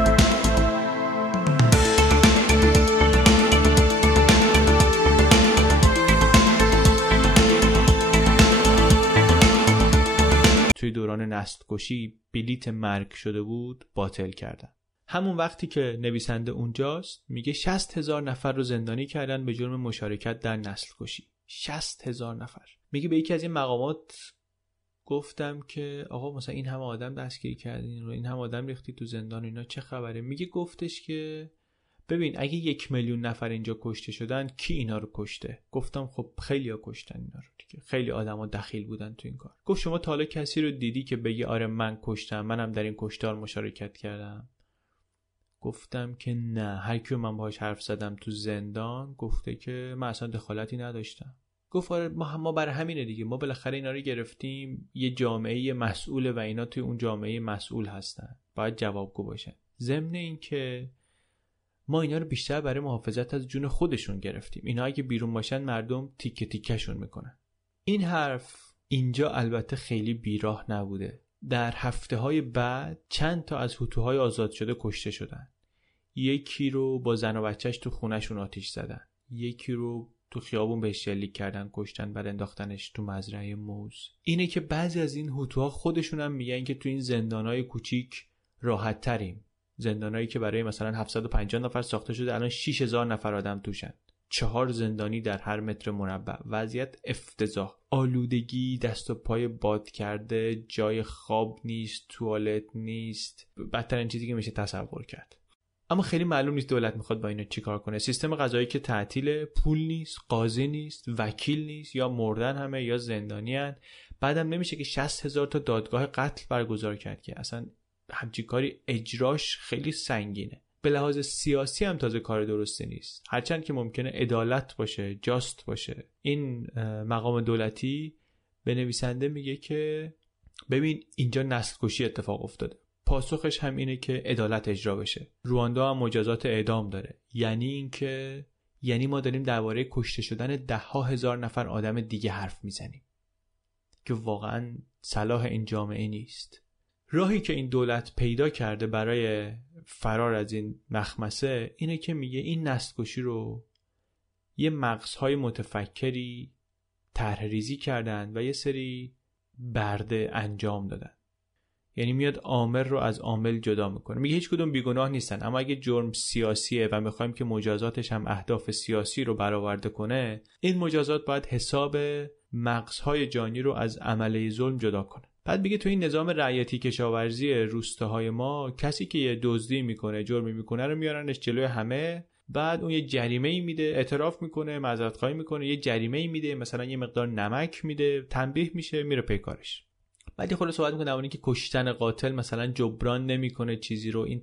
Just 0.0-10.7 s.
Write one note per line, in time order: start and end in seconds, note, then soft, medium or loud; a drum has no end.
0.00 1.68 A3 medium
0.00 1.68 C4 medium
0.00 1.68 E4 medium
0.00 1.68 C5 medium
0.00 0.70 E5 loud
0.00 1.69 E5 medium
0.06 0.17 A1 medium
0.06 0.11 A4 medium
0.06 closed hi-hat soft
0.18 0.30 A1 loud
0.18 0.27 A3 medium
0.18 kick loud
0.18 snare loud
0.18 closed hi-hat loud
0.31 0.37 C5 medium
0.31 snare soft
0.31 closed hi-hat soft
0.44 0.55 A1 medium
0.44 0.56 A3 loud
0.44 closed hi-hat medium
0.57 0.68 A1 medium
0.57 0.66 E4 medium
0.57 closed hi-hat soft
1.34 high tom medium
1.47 mid tom medium
1.59 mid tom medium
1.72 1.84 D2 loud
1.72 10.72 E3 medium
1.72 5.79 A3 medium
1.72 1.81 A3 medium
1.72 1.79 D4 medium
1.72 5.79 D4 medium
1.72 2.39 A4 loud
1.72 3.75 A4 medium
1.72 2.39 A4 loud
1.72 5.79 D5 medium
1.72 kick loud
1.72 closed hi-hat loud
1.72 crash loud
1.85 1.94 E4 loud
1.85 closed hi-hat soft
1.98 2.09 D2 loud
1.98 2.10 A3 medium
1.98 2.02 A4 medium
1.98 closed hi-hat medium
2.11 2.22 D2 medium
2.11 2.17 D4 loud
2.11 2.16 A4 medium
2.11 closed hi-hat soft
2.23 2.35 D2 loud
2.23 2.32 A3 medium
2.23 2.27 D5 loud
2.23 kick loud
2.23 snare loud
2.23 closed hi-hat loud
2.36 2.43 D4 medium
2.36 2.42 D5 medium
2.36 closed hi-hat soft
2.49 2.60 D2 medium
2.49 2.62 A3 loud
2.49 3.16 A4 loud
2.49 2.53 D5 loud
2.49 closed hi-hat medium
2.62 2.73 D2 medium
2.62 2.69 D4 medium
2.62 2.71 E4 medium
2.62 closed hi-hat soft
2.75 2.86 D2 loud
2.75 2.84 A3 medium
2.75 2.81 D4 medium
2.75 kick loud
2.75 closed hi-hat medium
2.88 2.97 A4 loud
2.88 closed hi-hat soft
3.01 3.12 D2 medium
3.01 3.13 A3 medium
3.01 3.04 A4 medium
3.13 3.24 C2 medium
3.13 3.20 D4 loud
3.13 3.19 D5 medium
3.13 closed hi-hat soft
3.26 3.37 D2 loud
3.26 3.35 A3 medium
3.26 5.72 A4 loud
3.26 5.73 A4 loud
3.26 3.30 D5 loud
3.26 kick loud
3.26 snare loud
3.26 closed hi-hat loud
3.39 3.45 D4 medium
3.39 3.48 E4 loud
3.39 closed hi-hat soft
3.52 3.63 D2 loud
3.52 3.64 A3 loud
3.52 3.56 D5 loud
3.52 closed hi-hat medium
3.65 3.76 D2 medium
3.65 3.71 D4 medium
3.65 3.74 A4 medium
3.65 closed hi-hat soft
3.77 3.89 D2 loud
3.77 3.86 A3 medium
3.77 3.84 D4 medium
3.77 5.81 G4 medium
3.77 kick loud
3.77 closed hi-hat loud
3.90 3.99 E4 loud
3.90 closed hi-hat soft
4.03 4.14 D2 loud
4.03 4.15 A3 medium
4.03 4.07 A4 medium
4.03 closed hi-hat medium
4.16 4.27 D2 medium
4.16 4.22 D4 loud
4.16 4.21 A4 medium
4.16 closed hi-hat soft
4.29 4.40 D2 loud
4.29 4.37 A3 medium
4.29 4.33 D5 loud
4.29 kick loud
4.29 snare loud
4.29 closed hi-hat loud
4.42 4.48 D4 medium
4.42 4.47 D5 medium
4.42 closed hi-hat soft
4.54 4.66 D2 medium
4.54 4.67 A3 loud
4.54 4.58 D5 loud
4.54 closed hi-hat medium
4.67 4.78 D2 medium
4.67 4.74 D4 medium
4.67 4.76 E4 medium
4.67 closed hi-hat soft
4.80 4.91 D2 loud
4.80 4.89 A3 medium
4.80 4.86 D4 medium
4.80 kick loud
4.80 closed hi-hat medium
4.93 5.02 A4 loud
4.93 closed hi-hat soft
5.06 5.17 D2 medium
5.06 5.18 A3 medium
5.06 5.10 A4 medium
5.18 5.30 D2 medium
5.18 5.25 D4 loud
5.18 5.24 D5 medium
5.18 closed hi-hat soft
5.31 5.43 D2 loud
5.31 5.40 A3 medium
5.31 5.35 D5 loud
5.31 kick loud
5.31 snare loud
5.31 closed hi-hat loud
5.44 5.51 D4 medium
5.44 5.53 E4 loud
5.44 closed hi-hat soft
5.57 5.68 D2 loud
5.57 5.69 A3 loud
5.57 5.61 D5 loud
5.57 closed hi-hat medium
5.70 5.81 D2 medium
5.70 5.76 D4 medium
5.70 5.79 A4 medium
5.70 closed hi-hat soft
5.83 5.94 A1 loud
5.83 10.72 A3 medium
5.83 5.89 A3 medium
5.83 5.91 A3 medium
5.83 9.89 C4 medium
5.83 10.72 A4 medium
5.83 7.86 C5 medium
5.83 6.49 C5 loud
5.83 kick loud
5.83 closed hi-hat medium
5.96 6.04 E4 loud
5.96 closed hi-hat soft
6.08 6.19 A1 loud
6.08 6.21 A3 medium
6.08 6.12 E4 medium
6.08 closed hi-hat medium
6.21 6.32 A1 medium
6.21 6.28 A3 loud
6.21 6.26 A4 medium
6.21 closed hi-hat soft
6.34 6.45 A1 loud
6.34 6.43 A3 medium
6.34 6.38 A4 loud
6.34 kick loud
6.34 snare loud
6.34 closed hi-hat loud
6.47 6.53 A3 medium
6.47 6.52 C5 medium
6.47 closed hi-hat soft
6.59 6.71 A1 medium
6.59 6.72 A3 loud
6.59 6.63 A4 loud
6.59 7.26 A4 loud
6.59 closed hi-hat medium
6.72 6.84 A1 medium
6.72 6.79 A3 medium
6.72 6.81 E4 medium
6.72 closed hi-hat soft
6.85 6.96 A1 loud
6.85 6.92 A3 medium
6.85 6.94 A3 medium
6.85 kick loud
6.85 closed hi-hat medium
6.98 7.07 A4 loud
6.98 closed hi-hat soft
7.11 7.22 A1 loud
7.11 7.23 A3 medium
7.11 7.15 E4 medium
7.24 7.35 G1 medium
7.24 7.30 A3 loud
7.24 7.29 C5 medium
7.24 closed hi-hat soft
7.36 7.48 A1 loud
7.36 7.45 A3 medium
7.36 7.40 A4 loud
7.36 9.83 A4 loud
7.36 kick loud
7.36 snare loud
7.36 closed hi-hat loud
7.49 7.56 A3 medium
7.49 7.58 E4 loud
7.49 closed hi-hat soft
7.62 7.73 A1 loud
7.62 7.75 A3 loud
7.62 7.66 A4 loud
7.62 closed hi-hat medium
7.75 7.86 A1 medium
7.75 7.81 A3 medium
7.75 7.84 A4 medium
7.75 closed hi-hat soft
7.88 7.99 A1 loud
7.88 7.94 A3 medium
7.88 7.97 A3 medium
7.88 9.91 D5 medium
7.88 kick loud
7.88 closed hi-hat medium
8.01 8.09 E4 loud
8.01 closed hi-hat soft
8.13 8.24 A1 loud
8.13 8.26 A3 medium
8.13 8.17 E4 medium
8.13 closed hi-hat medium
8.26 8.37 A1 medium
8.26 8.33 A3 loud
8.26 8.32 A4 medium
8.26 closed hi-hat soft
8.39 8.50 A1 loud
8.39 8.48 A3 medium
8.39 8.43 A4 loud
8.39 kick loud
8.39 snare loud
8.39 closed hi-hat medium
8.52 8.58 A3 medium
8.52 8.57 C5 medium
8.52 closed hi-hat soft
8.65 8.76 A1 medium
8.65 8.77 A3 loud
8.65 8.68 A4 loud
8.65 closed hi-hat medium
8.77 8.89 A1 medium
8.77 8.84 A3 medium
8.77 8.86 E4 medium
8.77 closed hi-hat soft
8.90 9.01 A1 loud
8.90 8.97 A3 medium
8.90 8.99 A3 medium
8.90 kick loud
8.90 closed hi-hat medium
9.03 9.12 A4 loud
9.03 closed hi-hat soft
9.16 9.27 A2 medium
9.16 9.28 A3 medium
9.16 9.20 E4 medium
9.29 9.40 E2 medium
9.29 9.35 A3 loud
9.29 9.34 C5 medium
9.29 closed hi-hat soft
9.42 9.53 A1 loud
9.42 9.50 A3 medium
9.42 9.45 A4 loud
9.42 kick loud
9.42 snare loud
9.42 closed hi-hat medium
9.54 9.61 A3 medium
9.54 9.63 E4 loud
9.54 closed hi-hat soft
9.67 9.78 A2 loud
9.67 9.80 A3 loud
9.67 9.71 A4 loud
9.67 closed hi-hat medium
9.80 9.91 A1 medium
9.80 9.86 A3 medium
9.80 9.89 A4 medium
9.80 closed hi-hat soft
9.93 10.04 D2 loud
9.93 10.02 A3 medium
9.93 9.99 D4 medium
9.93 10.72 D4 medium
9.93 10.60 A4 loud
9.93 10.72 D5 medium
9.93 kick loud
9.93 closed hi-hat medium
10.06 10.15 E4 loud
10.06 closed hi-hat soft
10.18 10.30 D2 loud
10.18 10.31 A3 medium
10.18 10.22 A4 medium
10.18 closed hi-hat medium
10.31 10.42 D2 medium
10.31 10.38 D4 medium
10.31 10.37 A4 medium
10.31 closed hi-hat soft
10.44 10.55 D2 loud
10.44 10.53 A3 medium
10.44 10.48 D5 loud
10.44 kick loud
10.44 snare loud
10.44 closed hi-hat medium
10.57 10.63 D4 medium
10.57 10.62 D5 medium
10.57 closed hi-hat soft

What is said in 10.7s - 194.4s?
توی دوران نسل کشی بلیت مرگ شده بود باطل کردن. همون وقتی که نویسنده اونجاست میگه 60 هزار نفر رو زندانی کردن به جرم مشارکت در نسل کشی 60 هزار نفر. میگه به یکی از این مقامات گفتم که آقا مثلا این همه آدم دستگیر کردین رو این همه آدم ریختی تو زندان اینا چه خبره؟ میگه گفتش که ببین اگه یک میلیون نفر اینجا کشته شدن کی اینا رو کشته؟ گفتم خب خیلی ها کشتن اینا رو دیگه. خیلی آدما دخیل بودن تو این کار. گفت شما تا کسی رو دیدی که بگی آره من کشتم منم در این کشتار مشارکت کردم؟ گفتم که نه. هر کیو من باهاش حرف زدم تو زندان گفته که من اصلا دخالتی نداشتم. گفت آره ما, ما برای همینه دیگه. ما بالاخره اینا رو گرفتیم. یه جامعه مسئوله و اینا توی اون جامعه مسئول هستن. باید جوابگو باشن ضمن اینکه ما اینا رو بیشتر برای محافظت از جون خودشون گرفتیم. اینا اگه بیرون باشن مردم تیکه تیکهشون می‌کنن. این حرف اینجا البته خیلی بیراه نبوده. در هفته های بعد چند تا از هوتوهای آزاد شده کشته شدن. یکی رو با زن و بچهش تو خونهشون آتیش زدن. یکی رو تو خیابون بهش شلیک کردن کشتن بعد انداختنش تو مزرعه موز. اینه که بعضی از این هوتوها خودشون هم میگن که تو این زندانهای کوچیک راحت تریم زندانهایی که برای مثلا 750 نفر ساخته شده الان 6000 نفر آدم توشن. چهار زندانی در هر متر مربع. وضعیت افتضاح. آلودگی دست و پای باد کرده جای خواب نیست توالت نیست. بدترین چیزی که میشه تصور کرد. اما خیلی معلوم نیست دولت می‌خواد با اینا چیکار کنه. سیستم غذایی که تعطیل پول نیست قاضی نیست وکیل نیست یا مردن همه یا زندانی هن. بعدم نمیشه که 60 هزار تا دادگاه قتل برگزار کرد که اصلا همچین کاری اجراش خیلی سنگینه. به لحاظ سیاسی هم تازه کار درستی نیست. هرچند که ممکنه عدالت باشه جاست باشه. این مقام دولتی به نویسنده میگه که ببین اینجا نسل کشی اتفاق افتاده. پاسخش هم اینه که عدالت اجرا بشه. رواندا هم مجازات اعدام داره. یعنی اینکه یعنی ما داریم درباره کشته شدن ده ها هزار نفر آدم دیگه حرف می‌زنیم. که واقعا صلاح این جامعه نیست. راهی که این دولت پیدا کرده برای فرار از این مخمسه اینه که میگه این نسل رو یه مغزهای یعنی میاد عامل رو از عامل جدا می‌کنه. میگه هیچ کدوم بیگناه نیستن اما اگه جرم سیاسیه و می‌خوایم که مجازاتش هم اهداف سیاسی رو برآورده کنه این مجازات باید حساب مغزهای جانی رو از عمله ظلم جدا کنه. بعد میگه تو این نظام رعیتی کشاورزی روستاهای ما کسی که یه دزدی می‌کنه جرمی می‌کنه رو میارنش جلوی همه. بعد اون یه جریمه ای میده اعتراف می‌کنه معذرت خواهی می‌کنه یه جریمه ای میده مثلا یه مقدار نمک میده تنبیه میشه میره پیکارش بعد خود صحبت می‌کنه درباره که کشتن قاتل مثلا جبران نمی‌کنه چیزی رو این